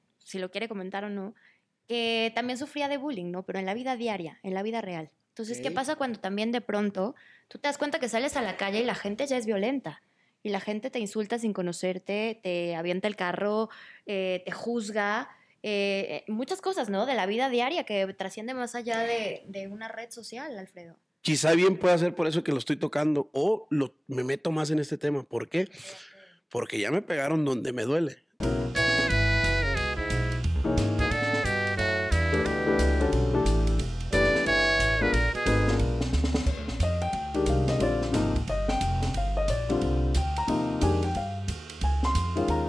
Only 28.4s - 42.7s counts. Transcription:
28.42 upright bass B1, grand piano C#3 F#3 B3 E4 A#4, ride
28.75 upright bass A#1, trombone E3, muted trumpet C#5, hi-hat pedal, ride
28.88 snare
28.98 snare, ride
29.08 upright bass G#1, trombone E3, muted trumpet B4, ride
29.43 upright bass F#1, hi-hat pedal, ride
29.63 trombone C#3, muted trumpet A#4
29.75 upright bass C#2, trombone B2, muted trumpet G#4, ride
29.96 trombone G#2, muted trumpet E4, kick
30.10 upright bass B1, hi-hat pedal, ride
30.32 ride
30.44 upright bass E2, ride
30.55 upright bass C#2
30.64 upright bass B1, grand piano E3 A#3 D#4 G#4 C#5
30.77 upright bass G#2, snare, hi-hat pedal, ride
30.99 trombone B2, muted trumpet G#4, kick, ride
31.11 upright bass A2, trombone D3, muted trumpet A4, ride
31.22 snare
31.33 snare
31.43 upright bass G2, trombone B2, muted trumpet G4, hi-hat pedal, ride
31.67 ride
31.76 upright bass F#2, trombone A2, muted trumpet F#4, ride
32.11 upright bass E2, trombone G2, muted trumpet E4, hi-hat pedal, ride
32.32 grand piano E3 A3 D4 G4 B4, ride
32.43 upright bass D2, trombone B2, muted trumpet G4, ride
32.67 grand piano E3 A3 D4 G4 B4
32.78 upright bass C#2, hi-hat pedal, ride
33.00 grand piano D3 G3 C#4 F#4 A4, ride
33.12 upright bass B1, ride
33.33 grand piano E3 A3 D4 G4 A4
33.45 upright bass A1, hi-hat pedal, ride
33.67 ride
33.78 upright bass E1, ride
34.00 ride
34.12 upright bass F#1, grand piano E3 A3 D4 G4 B4, trombone G3, muted trumpet D5, hi-hat pedal, ride
34.24 snare
34.34 muted upright bass stroke, snare
34.46 upright bass G1, trombone E3, muted trumpet C#5, ride
34.79 upright bass A1, hi-hat pedal, ride
35.00 trombone D3, grand piano G#3 B3 D4 F4 A#4, muted trumpet B4
35.12 upright bass A#1, trombone D3, muted trumpet A#4, ride
35.33 trombone B2, muted trumpet G#4, muted upright bass stroke, ride
35.46 upright bass G#1, grand piano A3 C4 D#4 F#4 B4, hi-hat pedal, ride
35.67 grand piano G#3 B3 D4 F4 A#4, snare
35.79 upright bass B1, ride
36.01 snare
36.13 upright bass D2, snare, hi-hat pedal
36.24 snare
36.34 snare
36.46 upright bass D#2, kick, crash
36.57 upright bass D2
36.68 upright bass A#1, snare
36.79 upright bass F2, grand piano D#5, hi-hat pedal, ride
37.01 grand piano G5, ride
37.13 upright bass D2, ride
37.34 grand piano D#3 G#3 D4 G4, ride
37.46 upright bass C2, grand piano F5, hi-hat pedal, ride
37.68 grand piano D#5, snare, ride
37.79 upright bass A#1, grand piano D3 G3 C4 F4 D5, ride
38.02 snare
38.13 upright bass G#1, grand piano C3 F3 A#3 D#4, snare, hi-hat pedal, ride
38.35 kick, ride
38.47 upright bass G1, grand piano D#5, ride
38.68 grand piano G5, snare
38.81 upright bass F1, hi-hat pedal, ride
39.02 snare, ride
39.14 upright bass G1, grand piano F5, ride
39.37 grand piano D#5
39.48 upright bass A#1, grand piano D5, hi-hat pedal, ride
39.69 grand piano D3 G3 C4 F4, ride
39.81 upright bass C2, ride
40.14 upright bass D2, grand piano G5, hi-hat pedal, ride
40.36 grand piano A#5, ride
40.47 upright bass D#2, grand piano C3 F3 A#3 D#4, ride
40.81 upright bass F2, grand piano D#3 G#3 D4 G4 G#5, hi-hat pedal, ride
41.03 grand piano G5, ride
41.15 upright bass G2, grand piano F5, ride
41.48 upright bass D#2, hi-hat pedal, ride
41.70 ride
41.81 upright bass C#2, grand piano G#5, ride
42.03 grand piano C6, snare
42.15 upright bass F2, hi-hat pedal, ride
42.35 grand piano D#3 G#3 C#4 F4, ride
42.48 upright bass D#2, grand piano A#5, ride

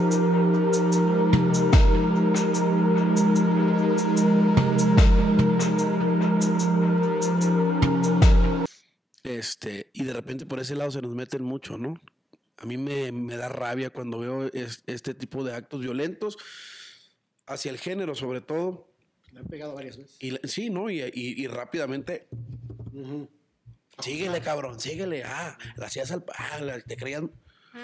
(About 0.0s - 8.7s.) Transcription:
Already playing: analog synth pad F3 C#4 D#4 G4, synth texture A#4
0.11 cabasa
0.73 cabasa
0.91 analog synth pad G#3, cabasa
1.33 mid tom
1.54 cabasa
1.73 kick, snare, cabasa
2.36 cabasa
2.54 cabasa
3.17 cabasa
3.36 cabasa
3.98 cabasa
4.17 cabasa
4.57 mid tom
4.79 cabasa
4.97 kick, snare, cabasa
5.38 mid tom
5.61 cabasa
5.79 cabasa
6.42 cabasa
6.59 analog synth pad F3, cabasa
7.22 cabasa
7.30 analog synth pad C#4
7.41 cabasa
7.82 mid tom
8.04 cabasa
8.22 kick, snare, cabasa

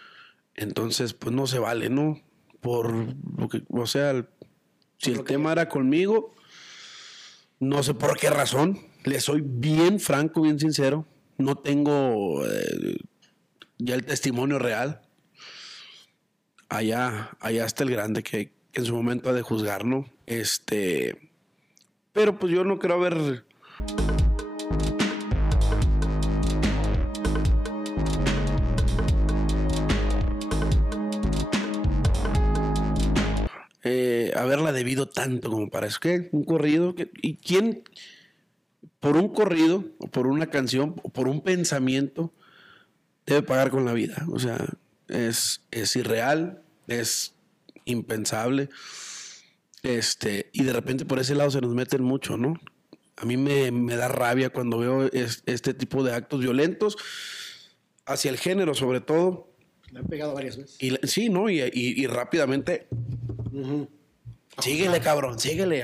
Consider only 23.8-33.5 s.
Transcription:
Already playing: analog synth pad G#3 D#4, supersaw synth G#3 D#4 G#4
23.88 closed hi-hat
23.98 wobble bass G#1, cross-stick, open hi-hat
24.09 cross-stick
24.19 kick, closed hi-hat
24.39 cross-stick, closed hi-hat
24.59 closed hi-hat
24.70 wobble bass G#1
24.80 closed hi-hat
24.83 closed hi-hat
24.87 closed hi-hat
25.00 snare, clap, closed hi-hat
25.11 cross-stick
25.21 closed hi-hat
25.31 detuned saw bass G#1, kick
25.52 kick, cross-stick, closed hi-hat
25.61 open hi-hat
25.72 cross-stick
25.82 wobble bass G#1, supersaw synth C#5, kick, closed hi-hat
26.02 cross-stick, closed hi-hat
26.23 closed hi-hat
26.43 wobble bass G#1, closed hi-hat
26.47 closed hi-hat
26.50 closed hi-hat
26.63 detuned saw bass G#1, snare, clap, closed hi-hat
26.84 closed hi-hat
26.94 kick
27.15 closed hi-hat
27.25 wobble bass G#1, cross-stick, open hi-hat
27.35 cross-stick
27.45 kick, closed hi-hat
27.65 cross-stick, closed hi-hat
27.86 closed hi-hat
27.97 wobble bass G#1
28.06 closed hi-hat
28.10 closed hi-hat
28.13 wobble bass F#1, closed hi-hat
28.27 snare, clap, closed hi-hat
28.37 cross-stick
28.47 closed hi-hat
28.58 wobble bass D#1, kick
28.78 kick, cross-stick, closed hi-hat
28.88 open hi-hat
28.99 wobble bass G#1, cross-stick
29.08 wobble bass G#1, kick, closed hi-hat
29.29 cross-stick, closed hi-hat
29.49 closed hi-hat
29.70 wobble bass G#1, closed hi-hat
29.73 closed hi-hat
29.76 closed hi-hat
29.90 detuned saw bass G#1, snare, clap, closed hi-hat
30.10 closed hi-hat
30.21 kick
30.41 closed hi-hat
30.51 wobble bass G#1, cross-stick, open hi-hat
30.62 cross-stick
30.72 kick, closed hi-hat
30.92 cross-stick, closed hi-hat
31.12 closed hi-hat
31.23 wobble bass G#1, closed hi-hat
31.33 closed hi-hat
31.36 closed hi-hat
31.40 closed hi-hat
31.53 snare, clap, closed hi-hat
31.64 cross-stick
31.74 closed hi-hat
31.84 wobble bass F#1, kick
32.05 detuned saw bass F#1, kick, cross-stick, closed hi-hat
32.14 open hi-hat
32.25 cross-stick
32.35 wobble bass G#1, supersaw synth C#4 G#4, grand piano G#4, kick, closed hi-hat
32.55 cross-stick, closed hi-hat
32.76 closed hi-hat
32.96 wobble bass G#1, closed hi-hat
33.00 closed hi-hat
33.03 closed hi-hat
33.16 detuned saw bass G#1, snare, clap, closed hi-hat
33.37 closed hi-hat

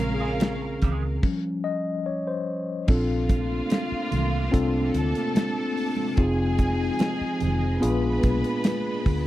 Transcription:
Already playing: fingered electric bass A#1, tine electric piano C#3 G#3 C4 A#4, string machine C#3 G#3 A#3 F4, string section C#4 A#4 F5
0.00 muted clean electric guitar stroke, closed hi-hat, muted conga
0.14 tine electric piano G#4
0.20 clean electric guitar G#3 C#4 F4 G#4
0.40 muted clean electric guitar stroke, snare, closed hi-hat, high conga
0.62 muted clean electric guitar stroke
0.82 fingered electric bass C#2, clean electric guitar G#3 C#4 F4 G#4, kick, closed hi-hat, low conga
1.03 muted clean electric guitar stroke
1.23 tine electric piano F3 G3 C#4, kick, crash
1.64 tine electric piano D#5
2.06 tine electric piano C#5
2.27 tine electric piano C5
2.88 fingered electric bass A#1, string machine C3 A3 A#3 D4, tine electric piano C4 D4 F4 A4, string section F4 F5, kick, crash, muted conga
3.29 kick, closed hi-hat, muted conga
3.70 snare, closed hi-hat, high conga
3.92 muted fingered electric bass stroke
4.12 fingered electric bass C2, closed hi-hat, low conga
4.52 fingered electric bass C2, tine electric piano C4 D4 F4 A4, kick, closed hi-hat
4.94 fingered electric bass D2, string section A4 A5, closed hi-hat, muted conga
5.15 closed hi-hat
5.35 snare, closed hi-hat, high conga
5.77 open hi-hat
5.96 high conga
6.17 fingered electric bass F1, string machine F3 G#3 D#4, tine electric piano C4 D#4 F4 G#4, string section G#4 G#5, kick, closed hi-hat, muted conga
6.59 kick, closed hi-hat, muted conga
6.99 snare, closed hi-hat, high conga
7.21 muted fingered electric bass stroke
7.40 fingered electric bass F1, closed hi-hat, low conga
7.80 fingered electric bass A#1, string machine A#2 B3 D4, tine electric piano B3 D4 F4 G#4, string section B4 B5, closed hi-hat
8.23 fingered electric bass B1, kick, snare, closed hi-hat, muted conga
8.44 closed hi-hat
8.64 snare, closed hi-hat, high conga
9.06 fingered electric bass D2, kick, open hi-hat

